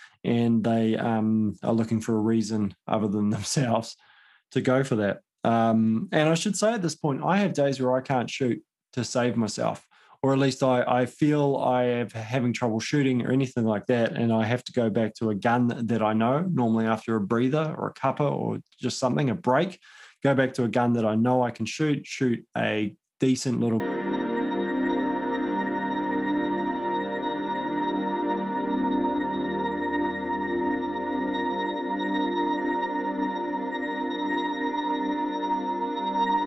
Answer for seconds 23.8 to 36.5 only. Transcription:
23.80 24.36 A#1 medium
23.80 28.31 D#3 medium
23.80 36.46 G3 medium
23.80 28.31 A#3 medium
23.80 36.46 C4 medium
23.80 35.81 D4 medium
23.80 36.46 F4 medium
23.80 36.46 A#4 medium
23.80 28.17 A#5 medium
24.39 28.16 C2 medium
28.18 31.97 D#2 medium
28.18 36.46 A#5 medium
32.03 35.79 G1 medium
35.82 36.46 A#1 medium
35.82 36.46 D4 medium

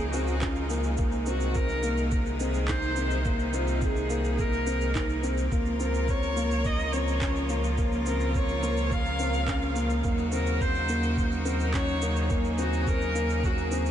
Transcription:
0.00 0.96 C#2 medium
0.00 0.95 C#3 medium
0.00 0.95 F3 medium
0.00 5.48 G#3 medium
0.00 0.96 D#4 medium
0.00 0.14 G#4 medium
0.00 0.95 G#4 medium
0.13 0.32 C4 medium
0.13 0.43 F#4 medium
0.13 shaker medium
0.28 shaker soft
0.41 0.60 C#4 medium
0.41 0.84 F4 medium
0.41 kick loud
0.41 clap medium
0.41 shaker soft
0.56 shaker soft
0.70 0.89 A#3 medium
0.70 shaker medium
0.84 shaker soft
0.97 5.49 C2 medium
0.97 5.47 C3 medium
0.97 5.47 D#3 medium
0.97 1.17 A#3 medium
0.97 10.00 A#3 medium
0.97 5.47 D#4 medium
0.97 kick loud
0.97 shaker soft
1.12 shaker soft
1.26 1.64 C4 medium
1.26 1.57 F#4 medium
1.26 shaker medium
1.40 shaker soft
1.55 2.12 A#4 loud
1.55 kick loud
1.55 shaker soft
1.69 shaker soft
1.83 2.20 A#3 medium
1.83 shaker medium
1.97 shaker soft
2.11 kick loud
2.11 shaker soft
2.26 shaker soft
2.40 2.59 C4 medium
2.40 2.70 G#4 medium
2.40 shaker medium
2.54 shaker soft
2.68 2.87 D#4 medium
2.68 3.25 C5 loud
2.68 kick loud
2.68 clap medium
2.68 shaker soft
2.82 shaker soft
2.96 3.15 C4 medium
2.96 shaker medium
3.11 shaker soft
3.25 3.44 A#3 medium
3.25 kick loud
3.25 shaker soft
3.39 shaker soft
3.54 3.91 C4 medium
3.54 3.85 F4 medium
3.54 shaker medium
3.68 shaker soft
3.82 4.42 G#4 loud
3.82 kick loud
3.82 shaker soft
3.96 shaker soft
4.10 4.47 A#3 medium
4.10 shaker medium
4.25 shaker soft
4.39 5.24 A#4 loud
4.39 kick loud
4.39 shaker soft
4.53 shaker soft
4.66 4.85 C4 medium
4.66 shaker medium
4.81 shaker soft
4.95 5.14 D#4 medium
4.95 kick loud
4.95 clap medium
4.95 shaker soft
5.10 shaker soft
5.23 5.42 C4 medium
5.23 shaker medium
5.38 shaker soft
5.51 10.02 C#2 medium
5.51 13.90 C#3 medium
5.51 10.00 F3 medium
5.51 5.70 A#3 medium
5.51 10.00 F4 medium
5.51 7.75 A#4 medium
5.51 kick loud
5.51 shaker soft
5.66 shaker soft
5.79 6.17 C4 medium
5.79 6.11 A#4 medium
5.79 shaker medium
5.94 shaker soft
6.08 6.68 C#5 loud
6.08 kick loud
6.08 shaker soft
6.23 shaker soft
6.36 6.74 A#3 medium
6.36 shaker medium
6.51 shaker soft
6.65 6.95 D#5 loud
6.65 kick loud
6.65 shaker soft
6.79 shaker soft
6.93 7.12 C4 medium
6.93 7.50 C#5 loud
6.93 shaker medium
7.08 shaker soft
7.21 7.40 C#4 medium
7.21 kick loud
7.21 clap medium
7.21 shaker soft
7.36 shaker soft
7.49 7.68 A#3 medium
7.49 shaker medium
7.64 shaker soft
7.78 7.96 A#3 loud
7.78 10.02 A#4 medium
7.78 kick loud
7.78 shaker soft
7.92 shaker soft
8.06 8.44 C4 medium
8.06 8.37 A#4 medium
8.06 shaker medium
8.20 shaker soft
8.35 8.94 C#5 loud
8.35 kick medium
8.35 shaker soft
8.49 shaker soft
8.63 9.00 A#3 medium
8.63 shaker medium
8.77 shaker soft
8.91 9.77 F5 loud
8.91 kick loud
8.91 shaker soft
9.06 shaker soft
9.19 9.38 C4 medium
9.19 shaker medium
9.34 shaker soft
9.48 9.66 C#4 medium
9.48 kick loud
9.48 clap medium
9.48 shaker soft
9.62 shaker soft
9.76 9.94 A#3 medium
9.76 shaker medium
9.90 shaker soft
10.04 13.90 D#2 medium
10.04 13.90 F#3 medium
10.04 10.23 A#3 loud
10.04 13.90 A#3 medium
10.04 13.90 D#4 medium
10.04 12.29 F#4 medium
10.04 kick loud
10.04 shaker soft
10.18 shaker soft
10.32 10.70 C4 medium
10.32 10.63 A#4 loud
10.32 shaker medium
10.47 shaker soft
10.61 11.18 C5 loud
10.61 kick medium
10.61 shaker soft
10.75 shaker soft
10.89 11.26 A#3 medium
10.89 shaker medium
11.03 shaker soft
11.17 kick medium
11.17 shaker soft
11.32 shaker soft
11.45 11.64 C4 medium
11.45 11.75 A#4 medium
11.45 shaker medium
11.60 shaker soft
11.74 11.93 C#4 medium
11.74 12.30 C#5 loud
11.74 kick loud
11.74 clap medium
11.74 shaker soft
11.88 shaker soft
12.02 12.21 A#3 medium
12.02 shaker medium
12.17 shaker soft
12.30 12.49 A#3 medium
12.30 13.90 G#4 medium
12.30 kick loud
12.30 shaker soft
12.44 shaker soft
12.58 12.96 C4 medium
12.58 12.89 F#4 loud
12.58 shaker medium
12.73 shaker soft
12.87 13.46 A#4 loud
12.87 kick loud
12.87 shaker soft
13.01 shaker soft
13.15 13.52 A#3 medium
13.15 shaker medium
13.30 shaker soft
13.44 13.90 F#4 loud
13.44 kick loud
13.44 shaker soft
13.58 shaker soft
13.71 13.90 C4 medium
13.71 shaker medium
13.86 shaker soft

